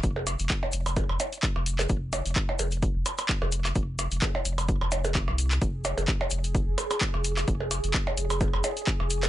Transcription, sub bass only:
X:1
M:4/4
L:1/16
Q:"Swing 16ths" 1/4=129
K:Fm
V:1 name="Sub bass" clef=bass
F,,,3 F,,, z2 F,,,3 F,,, z3 F,,,3 | F,,,3 F,,, z2 F,,,3 F,,, z3 F,,,3 | F,,,3 F,,, z2 F,,,3 F,,,4 C,,3 | F,,,3 F,,, z2 F,,,3 F,,, z3 F,,,3 |
F,,,3 F,,, z2 F,,,3 F,,, z3 F,,,3 |]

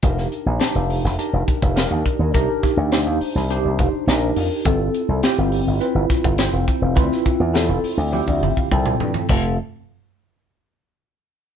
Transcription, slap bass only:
X:1
M:4/4
L:1/16
Q:1/4=104
K:Gm
V:1 name="Slap bass" clef=bass
F,,,2 z B,,, z F,,,2 F,,, z F,,, z F,,,2 E,, z E,, | C,, z2 D,,2 E,, z C,,2 C,, F,,, z B,,,2 F,, z | G,,,2 z C,, z G,,,2 G,,, z G,,, z G,,,2 F,,, z F,,, | D,, z2 =E,,2 F,,, z D,,2 D,, G,,, z C,,2 G,, z |
F,,,2 z12 z2 |]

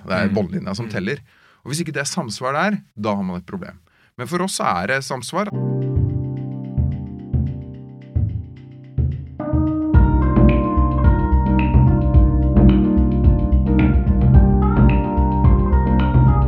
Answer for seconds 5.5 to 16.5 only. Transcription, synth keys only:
X:1
M:4/4
L:1/16
Q:"Swing 16ths" 1/4=109
K:Cm
V:1 name="Synth keys"
[C,G,B,DFG]16- | [C,G,B,DFG]12- [C,G,B,DFG]2 z2 | [G,B,DEF]3 [G,B,DEF]2 [G,B,DEF]3 [G,B,DEF]2 z [G,B,DEB] z2 [G,B,DEF]2 | [G,B,DEF]3 [G,B,DEF]2 [G,B,DEF]3 [G,B,DEF]2 z [G,B,DEB] z2 [G,B,DEF]2 |
[G,B,DFG]3 [G,B,DFG]2 [G,B,DFG]3 [G,B,DFG]2 z [G,B,DFc] z2 [G,B,DFG]2 |]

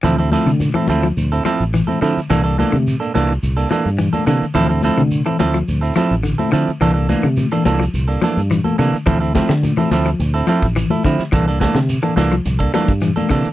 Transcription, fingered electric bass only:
X:1
M:4/4
L:1/16
Q:1/4=106
K:Dm
V:1 name="Fingered electric bass" clef=bass
D,,3 D,2 z D,,2 D,,2 z A,,,2 z D, z | C,,3 C,2 z C,,2 C,,2 z G,,2 z C, z | D,,3 D,2 z D,,2 D,,2 z A,,,2 z D, z | C,,3 C,2 z C,,2 C,,2 z G,,2 z C, z |
D,,3 D,2 z D,,2 D,,2 z A,,,2 z D, z | C,,3 C,2 z C,,2 C,,2 z G,,2 z C, z |]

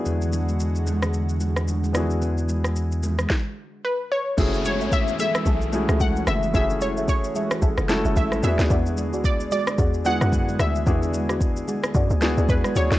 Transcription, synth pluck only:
X:1
M:4/4
L:1/8
Q:"Swing 16ths" 1/4=111
K:F#m
V:1 name="Synth pluck"
z8 | z6 B c- | c c e e2 z f e | e c c2 z2 e e- |
e2 d d2 f2 e- | e2 z4 B c |]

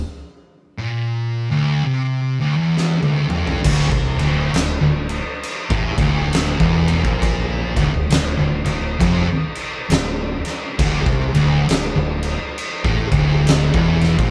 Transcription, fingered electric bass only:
X:1
M:4/4
L:1/16
Q:"Swing" 1/4=67
K:Dm
V:1 name="Fingered electric bass" clef=bass
z16 | D,,, C,, D,,,2 D,,, D,,,2 z2 A,,, D,,,3 E,,,2 B,,,- | B,,,2 D,,, D,,, D,,, D,,, D,,,2 F,,, z3 D,,,2 z2 | D,,, C,, D,,,2 D,,, D,,,2 z2 A,,, D,,,3 E,,,2 B,,, |]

